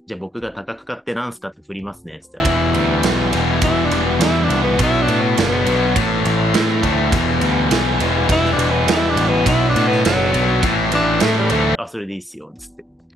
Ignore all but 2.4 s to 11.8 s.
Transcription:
<<
  \new Staff \with { instrumentName = "Tonewheel organ" } { \time 4/4 \key e \minor \tempo 4 = 103 <b e' g'>1 | <b d' fis'>2 <c' e' a'>2 | <b e' g'>1 | <b d' fis'>2 <c' e' a'>2 | }
  \new Staff \with { instrumentName = "Tenor saxophone" } { \time 4/4 \key e \minor e'4 r4 \tuplet 3/2 { e'8 d'8 b8 e'8 d'8 b8 } | \tuplet 3/2 { e'8 d'8 b8 } b4 r2 | r2 \tuplet 3/2 { e'8 d'8 b8 e'8 d'8 b8 } | \tuplet 3/2 { e'8 d'8 b8 } fis4 r8 d'8 a16 g16 a8 | }
  \new Staff \with { instrumentName = "Distorted electric guitar" } { \clef bass \time 4/4 \key e \minor e,8 g8 b8 e8 g8 e8 g8 b8 | b,8 b8 d'8 fis8 a,8 e8 a8 c'8 | e,8 g8 b8 e8 g8 e8 g8 b8 | b,8 b8 d'8 fis8 a,8 e8 a8 c'8 | }
  \new Staff \with { instrumentName = "Overdriven electric guitar" } { \clef bass \time 4/4 \key e \minor <e, b, e>4. <e, b, e>2~ <e, b, e>8 | <b, fis b>4. <b, fis b>8 <a, e a>4. <a, e a>8 | <e, b, e>4. <e, b, e>2~ <e, b, e>8 | <b, fis b>4. <b, fis b>8 <a, e a>4. <a, e a>8 | }
  \new Staff \with { instrumentName = "Picked electric bass" } { \clef bass \time 4/4 \key e \minor e,,8 d,8 b,,8 e,,8 e,,8 e,,8 e,8 c,8 | b,,8 a,8 fis,,8 b,,8 a,,8 a,,8 a,8 d,8 | e,,8 d,8 b,,8 e,,8 e,,8 e,,8 e,8 a,,8 | b,,8 a,8 fis,,8 b,,8 a,,8 a,,8 a,8 d,8 | }
  \new DrumStaff \with { instrumentName = "Drums" } \drummode { \time 4/4 <bd cymr>8 cymr8 <cymr sn>8 cymr8 <bd cymr>8 cymr8 <cymr sn>8 cymr8 | <bd cymr>8 cymr8 <cymr sn>8 cymr8 <bd cymr>8 cymr8 <cymr sn>8 <bd cymr>8 | <bd cymr>8 cymr8 <cymr sn>8 cymr8 <bd cymr>16 sn16 cymr8 <cymr sn>8 cymr8 | <bd cymr>8 cymr16 sn16 <cymr sn>8 cymr8 <bd cymr>8 cymr8 <cymr sn>8 cymr8 | }
>>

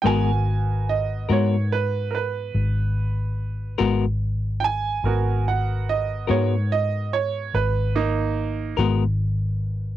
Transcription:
<<
  \new Staff \with { instrumentName = "Upright piano" } { \time 12/8 \key gis \minor \tempo 4. = 48 << { <g'' gis''>4 dis''8 cis''8 b'8 <ais' b'>2 r4 <g'' gis''>8~ | <g'' gis''>8 fis''8 dis''8 cis''8 dis''8 cis''8 b'8 <ais dis'>4 r4. | } \\ { <b fis' ais'>1. | <b fis' ais'>1. | } >> }
  \new Staff \with { instrumentName = "Clean electric guitar" } { \time 12/8 \key gis \minor <gis b fis' ais'>8 r4 <gis b fis' ais'>8 r2 r8 <gis b fis' ais'>8 r4 | r4. <gis b fis' ais'>8 r2 r8 <gis b fis' ais'>8 r4 | }
  \new Staff \with { instrumentName = "Fingered electric bass" } { \clef bass \time 12/8 \key gis \minor gis,,4. gis,4. gis,,4. gis,,4. | gis,,4. gis,4. gis,,4. gis,,4. | }
>>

